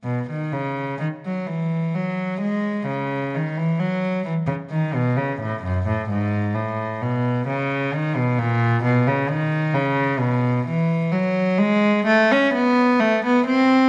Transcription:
\new Staff \with { instrumentName = "Cello" } { \clef bass \time 3/4 \key cis \minor \tempo 4 = 65 b,16 dis16 cis8 dis16 fis16 e8 fis8 gis8 | cis8 dis16 e16 fis8 e16 cis16 dis16 b,16 cis16 a,16 | fis,16 a,16 gis,8 a,8 b,8 cis8 dis16 b,16 | ais,8 b,16 cis16 dis8 cis8 b,8 e8 |
\key b \dorian fis8 gis8 a16 cis'16 b8 a16 b16 c'8 | }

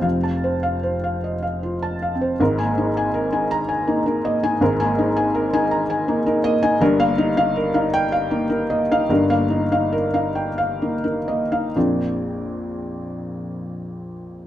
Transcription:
<<
  \new Staff \with { instrumentName = "Felt piano" } { \time 3/4 \key bes \major \tempo 4 = 77 <c'' f''>16 a''16 c''16 f''16 c''16 f''16 ees''16 f''16 f'16 a''16 f''16 c''16 | bes'16 aes''16 ees'16 aes''16 bes'16 aes''8 aes''16 ees'16 bes'16 ees''16 aes''16 | bes'16 aes''16 ees'16 aes''16 bes'16 aes''16 bes''16 aes''16 ees'16 bes'16 ees''16 aes''16 | bes'16 f''16 ees'16 f''16 bes'16 f''8 f''16 ees'16 bes'16 ees''16 f''16 |
bes'16 f''16 ees'16 f''16 bes'16 f''16 g''16 f''16 ees'16 bes'16 ees''16 f''16 | r2. | }
  \new Staff \with { instrumentName = "Felt piano" } { \time 3/4 \key bes \major << { r2. | r4. bes''16 r4 r16 | r2. | r4. g''16 r4 r16 |
r2. | <bes,, f, f bes c' d'>2. | } \\ { <f,, f, c'>2~ \tuplet 3/2 { <f,, f, c'>4 c'8 } | <aes,, aes,>16 bes8 r8 ees'8 r16 bes16 ees'16 bes16 ees'16 | <aes,, aes,>16 bes8 r8 ees'8 r16 bes16 ees'16 bes16 ees'16 | <g,, g,>16 bes8 ees'16 r16 ees'8 r16 bes16 ees'16 bes16 ees'16 |
<g,, g,>16 bes8 ees'16 r16 ees'8 r16 bes16 ees'16 bes16 ees'16 | r2. | } >> }
>>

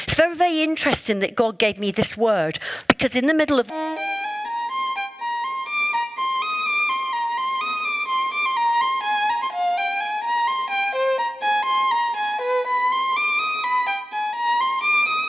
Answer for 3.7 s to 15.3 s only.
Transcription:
\new Staff \with { instrumentName = "Violin" } { \time 12/8 \key c \minor \tempo 4. = 83 ees'8 g''8 aes''8 bes''8 c'''8 g''8 bes''8 c'''8 d'''8 bes''8 c'''8 ees'''8 | d'''8 c'''8 bes''8 c'''8 ees'''8 d'''8 c'''8 d'''16 c'''16 bes''8 c'''8 aes''8 bes''16 c'''16 | f''8 g''8 aes''8 bes''8 c'''8 g''8 c''8 bes''8 aes''8 c'''8 bes''8 aes''8 | b'8 b''8 c'''8 d'''8 ees'''8 b''8 g''8 aes''8 bes''8 c'''8 d'''8 ees'''8 | }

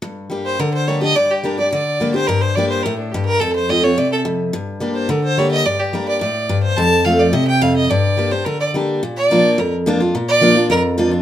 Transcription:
<<
  \new Staff \with { instrumentName = "Fiddle" } { \time 4/4 \key g \minor \tempo 4 = 214 r4. c''8 bes'8 c''8 cis''8 ees''8 | d''8 g'8 bes'8 d''8 d''4. c''8 | bes'8 c''8 d''8 c''8 bes'8 d'8 g'8 bes'8 | a'8 c''8 ees''8 cis''8 d''8 a'8 r4 |
r4. c''8 bes'8 c''8 cis''8 ees''8 | d''8 g'8 bes'8 d''8 d''4. c''8 | a''4 f''8 d''8 ees''8 g''8 f''8 ees''8 | d''4. c''8 bes'8 d''8 r4 |
r8 d''4. bes'8 r4. | r8 d''4. bes'8 r4. | }
  \new Staff \with { instrumentName = "Steel-string acoustic guitar" } { \time 4/4 \key g \minor << { r4 <g bes d' g'>4 r4 <g bes d' g'>8 <d' g'>8 | r4 <g bes d' g'>8 g'8 r4 <g bes d' g'>8 <d' g'>8 | r4 <g bes d' g'>4 r2 | r4 <f a c' f'>8 <c' f'>8 r2 |
r4 <g bes d' g'>4 r4 <g bes d' g'>4 | r4 <g bes d' g'>4 r2 | r4 <f a c' f'>4 r2 | r4 <g bes d' g'>8 <d' g'>8 r4 <g bes d' g'>4 |
r4 <f bes d' f'>4 r4 <f bes d' f'>8 <d' f'>8 | r4 <f bes d' f'>8 <d' f'>8 r4 <f bes d' f'>8 <d' f'>8 | } \\ { g,2 d2 | g,2 d2 | g,2 a,4 g,4 | f,2 c4 f,4 |
g,2 d2 | g,2 a,4 g,4 | f,2 c4 f,4 | g,2 d2 |
bes,2 f,2 | bes,2 f,2 | } >> }
>>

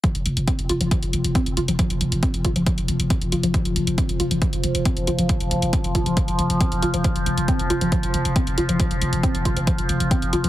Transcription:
<<
  \new Staff \with { instrumentName = "Synth arpeggio sound" } { \clef bass \time 4/4 \key c \phrygian \tempo 4 = 137 f16 r8. c'16 r16 f'16 f16 f16 r8. c'16 r16 f'16 f16 | f16 r8. c'16 r16 f'16 f16 f16 r8. c'16 r16 f'16 f16 | f16 r8. c'16 r16 f'16 f16 f16 r8. c'16 r16 f'16 f16 | f16 r8. c'16 r16 f'16 f16 f16 r8. c'16 r16 f'16 f16 |
f16 r8. c'16 r16 f'16 f16 f16 r8. c'16 r16 f'16 f16 | f16 r8. c'16 r16 f'16 f16 f16 r8. c'16 r16 f'16 f16 | }
  \new Staff \with { instrumentName = "Synth drone" } { \clef bass \time 4/4 \key c \phrygian f1~ | f1~ | f1~ | f1~ |
f1~ | f1 | }
  \new Staff \with { instrumentName = "808-style bass" } { \clef bass \time 4/4 \key c \phrygian r16 f,,16 f,,16 f,,16 r16 f,,16 f,,16 f,,16 r16 f,,16 f,,16 f,,16 r16 f,,16 f,,16 f,,16 | r16 f,,16 f,,16 f,,16 r16 f,,16 f,,16 f,,16 r16 f,,16 f,,16 f,,16 r16 f,,16 f,,16 f,,16 | r16 f,,16 f,,16 f,,16 r16 f,,16 f,,16 f,,16 r16 f,,16 f,,16 f,,16 r16 f,,16 f,,16 f,,16 | r16 f,,16 f,,16 f,,16 r16 f,,16 f,,16 f,,16 r16 f,,16 f,,16 f,,16 r16 f,,16 f,,16 f,,16 |
r16 f,,16 f,,16 f,,16 r16 f,,16 f,,16 f,,16 r16 f,,16 f,,16 f,,16 r16 f,,16 f,,16 f,,16 | r16 f,,16 f,,16 f,,16 r16 f,,16 f,,16 f,,16 r16 f,,16 f,,16 f,,16 r16 f,,16 f,,16 f,,16 | }
  \new DrumStaff \with { instrumentName = "Drums" } \drummode { \time 4/4 <hh bd>16 hh16 hh16 hh16 <hh bd>16 hh16 hh16 hh16 <hh bd>16 hh16 hh16 hh16 <hh bd>16 hh16 hh16 hh16 | <hh bd>16 hh16 hh16 hh16 <hh bd>16 hh16 <hh bd>16 hh16 <hh bd>16 hh16 hh16 hh16 <hh bd>16 hh16 hh16 hh16 | <hh bd>16 hh16 hh16 hh16 <hh bd>16 hh16 hh16 hh16 <hh bd>16 hh16 hh16 hh16 <hh bd>16 hh16 hh16 hh16 | <hh bd>16 hh16 hh16 hh16 <hh bd>16 hh16 <hh bd>16 hh16 <hh bd>16 hh16 hh16 hh16 <hh bd>16 hh16 hh16 hh16 |
<hh bd>16 hh16 hh16 hh16 <hh bd>16 hh16 hh16 hh16 <hh bd>16 hh16 hh16 hh16 <hh bd>16 hh16 hh16 hh16 | <hh bd>16 hh16 hh16 hh16 <hh bd>16 hh16 <hh bd>16 hh16 <hh bd>16 hh16 hh16 hh16 <hh bd>16 hh16 hh16 hh16 | }
>>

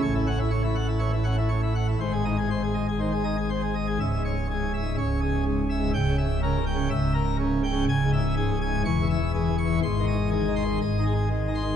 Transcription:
<<
  \new Staff \with { instrumentName = "Pipe organ" } { \time 4/4 \key cis \minor \tempo 4 = 123 cis''16 e'16 fis''16 e'16 cis''16 e'16 fis''16 e'16 cis''16 e'16 fis''16 e'16 cis''16 e'16 fis''16 e'16 | bis'16 gis'16 dis''16 gis'16 bis'16 gis'16 dis''16 gis'16 bis'16 gis'16 dis''16 gis'16 bis'16 gis'16 dis''16 gis'16 | e''8 cis''8 gis'8 e''8 cis''8 gis'8 gis,8 e''8 | g''8 e''8 ais'8 g''8 e''8 ais'8 r8 g''8 |
gis''8 e''8 gis'8 gis''8 cis'''8 e''8 gis'8 cis'''8 | bis''8 dis''8 gis'8 bis''8 dis''8 gis'8 r8 bis''8 | }
  \new Staff \with { instrumentName = "Pipe organ" } { \clef bass \time 4/4 \key cis \minor << { a,8 cis'16 r4 r16 e16 r16 cis'16 r4 r16 | gis,8 dis'16 r4 r16 dis16 r16 dis'16 r4 r16 | \tuplet 3/2 { cis,8 gis,8 r8 gis,8 r8 gis,8 } cis,4~ \tuplet 3/2 { cis,4 gis,8 } | \tuplet 3/2 { cis,8 cis8 r8 cis8 r8 cis8 } cis,4 \tuplet 3/2 { cis8 r8 cis8 } |
\tuplet 3/2 { cis,8 gis,8 r8 gis,8 r8 gis,8 e,8 e8 r8 e8 r8 e8 } | \tuplet 3/2 { gis,8 dis8 r8 dis8 dis'8 dis8 gis,8 dis'8 r8 dis8 dis'8 dis8 } | } \\ { a,,1 | gis,,1 | cis,,2 cis,,2 | cis,,2 cis,,2 |
cis,,2 e,,2 | gis,,2 gis,,2 | } >> }
>>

